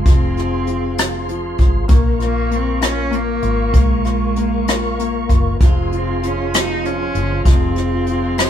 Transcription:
Already playing: grand piano F3, tonewheel organ G#4 F5 C6
0.05 fretless electric bass F1, grand piano F3, cello C4, kick, closed hi-hat
0.37 grand piano F3, cross-stick, closed hi-hat
0.67 grand piano F3, closed hi-hat
0.98 grand piano F3, cross-stick, closed hi-hat
1.29 grand piano F3, closed hi-hat
1.58 fretless electric bass G#1, grand piano F3, kick, closed hi-hat
1.88 fretless electric bass A#1, grand piano A#3, tonewheel organ A#4 C#6, kick, closed hi-hat
2.19 cello A#3, grand piano F4, cross-stick, closed hi-hat
2.51 grand piano A#3, closed hi-hat
2.55 cello C4
2.81 grand piano F4, cross-stick, closed hi-hat
2.85 cello C#4
3.11 grand piano A#3, closed hi-hat
3.15 cello A#3
3.42 fretless electric bass G#1, grand piano F4, closed hi-hat
3.73 fretless electric bass A#1, grand piano A#3, kick, closed hi-hat
3.77 cello G#3
4.04 grand piano F4, cross-stick, closed hi-hat
4.36 grand piano A#3, closed hi-hat
4.68 grand piano F4, cross-stick, closed hi-hat
4.99 grand piano A#3, closed hi-hat
5.29 fretless electric bass F#1, grand piano F4, kick, closed hi-hat
5.60 fretless electric bass F1, steel-string acoustic guitar F2 C3 F3 G#3 C4 F4, grand piano F3, tonewheel organ G#4 F5 C6, kick, closed hi-hat
5.92 grand piano F3, cello C4, closed hi-hat
6.07 steel-string acoustic guitar F3 G#3 C4 F4
6.22 steel-string acoustic guitar F3 G#3 C4 F4, grand piano F3, cello C#4, closed hi-hat
6.38 steel-string acoustic guitar F3 G#3 C4 F4
6.54 steel-string acoustic guitar F2 C3 F3 G#3 C4 F4, grand piano F3, cello D#4, cross-stick, closed hi-hat
6.84 grand piano F3, cello C#4, closed hi-hat
7.00 steel-string acoustic guitar F3 G#3 C4 F4
7.15 fretless electric bass F#1, steel-string acoustic guitar F3 G#3 C4 F4, grand piano F3, closed hi-hat
7.30 steel-string acoustic guitar F3 G#3 C4 F4
7.45 fretless electric bass F1, steel-string acoustic guitar F2 C3 F3 G#3 C4 F4, grand piano F3, cello C4, kick, closed hi-hat
7.76 grand piano F3, cross-stick, closed hi-hat
7.92 steel-string acoustic guitar F3 G#3 C4 F4
8.06 steel-string acoustic guitar F3 G#3 C4 F4, grand piano F3, closed hi-hat
8.22 steel-string acoustic guitar F3 G#3 C4 F4
8.37 steel-string acoustic guitar F2 C3 F3 G#3 C4 F4, grand piano F3, cross-stick, closed hi-hat

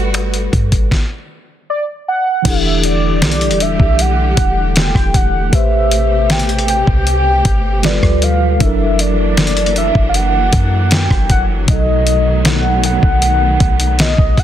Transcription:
Already playing: 808-style bass G1, tine electric piano G3 F#4 A4 B4, string section G3 A3 B3 F#4
0.14 finger snap, closed hi-hat
0.34 closed hi-hat
0.53 808-style bass G2, kick, closed hi-hat
0.72 808-style bass G1, kick, closed hi-hat
0.91 kick, snare
1.70 soft synth lead D5
2.08 soft synth lead F#5
2.42 808-style bass E1, string section D3 G3 A3 G4, tine electric piano E3 D4 E4, kick, closed hi-hat, crash
2.47 tine electric piano G4 A4, soft synth lead E5
2.84 soft synth lead D5, closed hi-hat
3.22 808-style bass B1, snare, closed hi-hat
3.32 closed hi-hat
3.41 closed hi-hat
3.51 808-style bass E1, closed hi-hat
3.60 soft synth lead E5, closed hi-hat
3.80 808-style bass B1, kick
3.99 soft synth lead F#5, closed hi-hat
4.37 808-style bass E1, kick, closed hi-hat
4.76 soft synth lead G5, snare, closed hi-hat
4.95 808-style bass E1, kick, cross-stick
5.14 soft synth lead F#5, kick, closed hi-hat
5.50 808-style bass A1, string section B2 C3 G4, tine electric piano A3 G4, kick, closed hi-hat
5.54 tine electric piano B4 C5, soft synth lead E5
5.91 closed hi-hat
6.30 soft synth lead G5, snare, closed hi-hat
6.39 closed hi-hat
6.49 closed hi-hat
6.59 closed hi-hat
6.68 soft synth lead G5, closed hi-hat
6.87 808-style bass C2, kick
7.07 closed hi-hat
7.45 808-style bass G1, kick, closed hi-hat
7.83 string section F3, tine electric piano G3 F4 A4 B4, soft synth lead D5, snare, closed hi-hat
8.03 808-style bass D2, kick, cross-stick
8.22 soft synth lead F5, closed hi-hat
8.58 808-style bass F#1, string section E3 F#3 A#3 D4, tine electric piano F#3 D4 E4, soft synth lead E5, kick, closed hi-hat
8.64 tine electric piano A4 A#4
8.99 soft synth lead D5, closed hi-hat
9.37 snare, closed hi-hat
9.47 closed hi-hat
9.57 closed hi-hat
9.66 closed hi-hat
9.76 soft synth lead E5, closed hi-hat
9.95 808-style bass F#1, kick
10.09 soft synth lead F5
10.14 soft synth lead F#5, closed hi-hat
10.53 808-style bass F#2, kick, closed hi-hat
10.91 soft synth lead G5, snare, closed hi-hat
11.10 808-style bass F#1, kick, cross-stick
11.30 soft synth lead F#5, kick, closed hi-hat
11.66 808-style bass B1, tine electric piano B2 F#3, string section D#3 A3 B3, soft synth lead D#5, kick, closed hi-hat
11.71 tine electric piano D#4 A4
12.07 closed hi-hat
12.45 soft synth lead F#5, snare, closed hi-hat
12.84 soft synth lead F#5, closed hi-hat
13.03 808-style bass B1, kick
13.22 closed hi-hat
13.60 808-style bass B1, kick, closed hi-hat
13.80 closed hi-hat
13.99 soft synth lead D#5, snare, closed hi-hat
14.18 808-style bass B1, kick
14.37 soft synth lead F#5, kick, open hi-hat

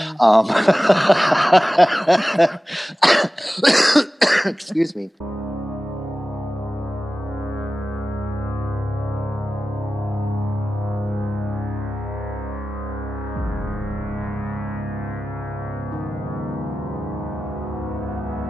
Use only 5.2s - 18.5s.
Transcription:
Already playing: synth drone C#2 G#2, church bells E3 F#4, ambient pad C#4 D#5
13.36 ambient pad B3, impact
15.36 ambient pad F#4
15.92 church bells D#3
16.47 ambient pad E5

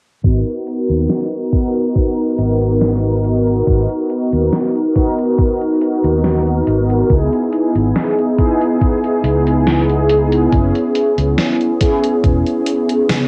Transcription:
0.23 fretless electric bass G#1, analog polysynth B3 D#4 F#4 A#4, kick, closed hi-hat
0.47 closed hi-hat
0.67 closed hi-hat
0.90 fretless electric bass D#2, closed hi-hat
1.10 snare, closed hi-hat
1.32 closed hi-hat
1.52 analog polysynth B3 D#4 F#4 A#4, kick, closed hi-hat
1.75 closed hi-hat
1.96 kick, closed hi-hat
2.18 closed hi-hat
2.38 fretless electric bass G#1, closed hi-hat
2.61 closed hi-hat
2.81 snare, closed hi-hat
3.04 closed hi-hat
3.24 closed hi-hat
3.47 closed hi-hat
3.65 fretless electric bass G#1, analog polysynth B3 D#4 F#4 A#4, kick, closed hi-hat
3.90 closed hi-hat
4.10 closed hi-hat
4.33 fretless electric bass D#2, closed hi-hat
4.53 snare, closed hi-hat
4.75 closed hi-hat
4.95 analog polysynth B3 D#4 F#4 A#4, kick, snare, closed hi-hat
5.18 closed hi-hat
5.38 kick, closed hi-hat
5.61 closed hi-hat
5.81 closed hi-hat
6.04 fretless electric bass D#2, closed hi-hat
6.24 snare, closed hi-hat
6.47 closed hi-hat
6.67 fretless electric bass G#1, closed hi-hat
6.90 closed hi-hat
7.09 fretless electric bass C#2, analog polysynth B3 D#4 E4 G#4, kick, closed hi-hat
7.33 closed hi-hat
7.52 closed hi-hat
7.75 fretless electric bass G#1, closed hi-hat
7.96 snare, closed hi-hat
8.18 closed hi-hat
8.37 analog polysynth B3 D#4 E4 G#4, kick, closed hi-hat
8.61 closed hi-hat
8.81 kick, closed hi-hat
9.04 closed hi-hat
9.24 fretless electric bass C#2, closed hi-hat
9.47 closed hi-hat
9.67 snare, closed hi-hat
9.89 closed hi-hat
10.09 closed hi-hat
10.32 closed hi-hat
10.51 fretless electric bass F#1, analog polysynth B3 C#4 E4 G#4, kick, closed hi-hat
10.75 closed hi-hat
10.95 closed hi-hat
11.18 fretless electric bass C#2, closed hi-hat
11.38 snare, closed hi-hat
11.61 closed hi-hat
11.80 analog polysynth B3 C#4 E4 G#4, kick, snare, closed hi-hat
12.04 closed hi-hat
12.24 fretless electric bass E1, kick, closed hi-hat
12.47 closed hi-hat
12.66 closed hi-hat
12.89 closed hi-hat
13.09 snare, closed hi-hat, high tom

